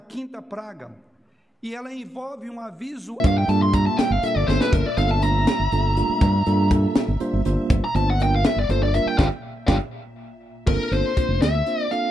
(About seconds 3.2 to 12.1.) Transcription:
<<
  \new Staff \with { instrumentName = "Lead electric guitar" } { \time 6/8 \key g \dorian \tempo 4. = 81 f''16 g''16 a''16 c'''16 bes''16 a''16 g''16 f''16 e''16 d''16 c''16 b'16 | bes'16 d''16 f''16 a''16 bes''2~ | bes''4 r2 | r16 bes''16 a''16 fis''16 g''16 f''16 e''16 d''16 c''16 d''16 e''16 g''16 |
<d'' f'' g''>8 r8 <d'' f'' g''>8 r4. | bes'8 c''4 e''4 f''8 | }
  \new Staff \with { instrumentName = "Tine electric piano" } { \time 6/8 \key g \dorian <g bes d' f' bes'>8 <g bes d' f' a'>8 <g bes d' f' g'>4 <g bes d' f' a'>8 <g bes d' f' a'>8~ | <g bes d' f' a'>8 <g bes d' f' a'>8 <g a bes d' f'>4 <g bes d' f' a'>8 <g a bes d' f'>8~ | <g a bes d' f'>8 <g bes d' f' a'>8 <g bes d' f' a'>4 <g bes d' f' c''>8 <g bes d' f' c''>8~ | <g bes d' f' c''>8 <g bes d' f' c''>8 <g bes d' f' bes'>4 <g bes d' f' a'>8 <g bes d' f' bes'>8 |
<d' f' g'>8 r8 <d' f' g'>8 r4. | <bes c' d' f' a'>8 <bes c' d' f' a'>8 <bes c' d' f' c''>4 <bes c' d' f' c''>8 <bes c' d' f' a'>8 | }
  \new Staff \with { instrumentName = "String machine" } { \time 6/8 \key g \dorian <bes, e''>2.~ | <bes, e''>2.~ | <bes, e''>2.~ | <bes, e''>2.~ |
<bes, e''>2. | r2. | }
  \new Staff \with { instrumentName = "Fingered electric bass" } { \clef bass \time 6/8 \key g \dorian g,8 g,4 r16 g,,16 r16 g,,16 g,,16 r16 | g,,16 r16 g,,4~ g,,16 g,,16 g,,8. r16 | g,8 g,4 r16 g,,16 r16 g,,16 g,,16 r16 | g,,16 r16 g,,4~ g,,16 g,,16 g,,8. r16 |
g,,16 r8. g,,16 r4. r16 | g,,16 r16 g,,16 r8 f,,16 d,8 r4 | }
  \new DrumStaff \with { instrumentName = "Drums" } \drummode { \time 6/8 <hh bd>8 hh8 <hh bd>8 <hh sn>8 hh8 sn16 sn16 | <hh bd>8 hh8 hh8 <hh sn>8 hh8 hh8 | <hh bd>8 hh8 <hh bd>8 <hh sn>8 hh8 hh8 | <hh bd>8 hh8 hh8 <hh sn>8 hh8 hh8 |
<bd sn>4 <bd sn>8 r4. | <cymc bd>8 hh8 <hh bd>8 <hh sn>8 hh8 hh8 | }
>>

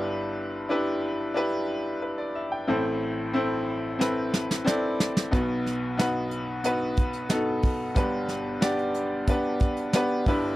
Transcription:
<<
  \new Staff \with { instrumentName = "Upright piano" } { \time 4/4 \key g \major \tempo 4 = 91 << { r2. b'16 d''16 e''16 g''16~ | g''16 r2. r8. | r1 | r1 | } \\ { <d' e' g' b'>4 <d' e' g' b'>4 <d' e' g' b'>4 r4 | <c' e' a' c''>4 <c' e' a' c''>4 <c' e' a' b'>4 <c' e' a' d''>4 | <b dis' fis' b'>4 <b dis' fis' b'>4 <b dis' fis' b'>4 <b dis' fis' a'>4 | <b d' g' b'>4 <b d' g' d''>4 <b d' g' b'>4 <b d' g' b'>8 <d' e' g' b'>8 | } >> }
  \new Staff \with { instrumentName = "Upright piano" } { \clef bass \time 4/4 \key g \major <g,, g,>2.~ <g,, g,>8 r8 | <a,, a,>1 | <b,, b,>1 | <g,, g,>2.~ <g,, g,>8 <g,, g,>8 | }
  \new DrumStaff \with { instrumentName = "Drums" } \drummode { \time 4/4 r4 r4 r4 r4 | r4 r4 sn8 sn16 sn16 sn8 sn16 sn16 | <hh bd>8 <hh sn>8 <hh sn>8 hh8 hh8 <hh bd>16 hh16 <hh sn>8 <hho bd>8 | <hh bd>8 <hh sn>8 <hh sn>16 hh16 hh8 <hh bd>8 <hh bd>16 hh16 <hh sn>8 <hho bd>8 | }
>>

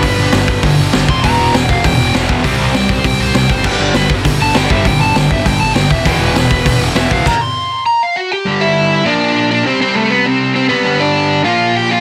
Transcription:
<<
  \new Staff \with { instrumentName = "Overdriven electric guitar" } { \time 4/4 \key g \major \tempo 4 = 200 b'2 r4. c'''8 | bes''4 g''8 f''8 g''4 r4 | r4 g''8 c''8 g''8 c''8 g''8 c''8 | g''8 d''8 b'8 r4 a''8 g''8 e''8 |
g''8 a''8 g''8 e''8 g''8 a''8 g''8 e''8 | g''8 b'2 r8 e''8 f''8 | ais''8 bis''4. ais''8 eis''8 <fis' fis''>8 <g' g''>8~ | <g' g''>8 <e' e''>4. <d' d''>4. <d' d''>8 |
<c' c''>8 <c' c''>8 <a a'>8 <b b'>8 <c' c''>4 <c' c''>8 <b b'>8~ | <b b'>8 <d' d''>4. <f' f''>4 <g' g''>8 <f' f''>8 | }
  \new Staff \with { instrumentName = "Distorted electric guitar" } { \clef bass \time 4/4 \key g \major <g, d g>2.~ <g, d g>8 <e, b, e>8~ | <e, b, e>2.~ <e, b, e>8 r8 | <c g c'>1 | <g, d g>1 |
<g, d g>2.~ <g, d g>8 <e, b, e>8~ | <e, b, e>2.~ <e, b, e>8 r8 | r1 | r1 |
r1 | r1 | }
  \new Staff \with { instrumentName = "Distorted electric guitar" } { \clef bass \time 4/4 \key g \major <g, d>8 r8 <g, d>8 r8 <g, d>8 r8 <g, d>8 r8 | <e, b, e>4 <e, b,>8 r8 <e, b,>8 r8 <e, b, e>4 | <c g c'>4 <c g>8 r8 <c g>8 r8 <c g>8 r8 | <g, d g>4 <g, d>8 r8 <g, d>8 r8 <g, d g>4 |
<g, d>8 r8 <g, d>8 r8 <g, d>8 r8 <g, d>8 r8 | <e, b, e>4 <e, b,>8 r8 <e, b,>8 r8 <e, b, e>4 | r1 | <g, d g>2 <bes, f bes>2 |
<c g c'>2.~ <c g c'>8 <c g c'>8 | <g, d g>2 <bes, f bes>2 | }
  \new Staff \with { instrumentName = "Overdriven electric guitar" } { \clef bass \time 4/4 \key g \major <g, d>8 r8 <g, d>8 r8 <g, d>8 r8 <g, d>8 r8 | <e, b, e>4 <e, b,>8 r8 <e, b,>8 r8 <e, b, e>4 | <c g c'>4 <c g>8 r8 <c g>8 r8 <c g>8 r8 | <g, d g>4 <g, d>8 r8 <g, d>8 r8 <g, d g>4 |
<g, d>8 r8 <g, d>8 r8 <g, d>8 r8 <g, d>8 r8 | <e, b, e>4 <e, b,>8 r8 <e, b,>8 r8 <e, b, e>4 | r1 | r1 |
r1 | r1 | }
  \new Staff \with { instrumentName = "Picked electric bass" } { \clef bass \time 4/4 \key g \major g,,8 g,,8 g,,8 g,,8 g,,8 g,,8 g,,8 e,,8 | e,,8 e,,8 e,,8 e,,8 e,,8 e,,8 e,,8 e,,8 | c,8 c,8 c,8 c,8 c,8 c,8 c,8 fis,,8 | g,,8 g,,8 g,,8 g,,8 g,,8 g,,8 g,,8 g,,8 |
g,,8 g,,8 g,,8 g,,8 g,,8 g,,8 g,,8 e,,8 | e,,8 e,,8 e,,8 e,,8 e,,8 e,,8 e,,8 c,8 | r1 | r1 |
r1 | r1 | }
  \new DrumStaff \with { instrumentName = "Drums" } \drummode { \time 4/4 <hho bd>4 <hho sn>8 bd8 <hho bd>4 <hho sn>8 bd8 | <hho bd>4 <hho sn>8 bd8 <hho bd>4 <hho sn>8 bd8 | <hho bd>4 <hho sn>8 bd8 <hho bd>4 <hho sn>8 bd8 | <cymc bd>4 <hho sn>8 bd8 <hho bd>4 <hho sn>8 bd8 |
<hho bd>4 <hho sn>8 bd8 <hho bd>4 <hho sn>8 bd8 | <hho bd>4 <hho sn>8 bd8 <hho bd>4 <hho sn>8 bd8 | <cymc bd>4 r4 r4 r4 | r4 r4 r4 r4 |
r4 r4 r4 r4 | r4 r4 r4 r4 | }
>>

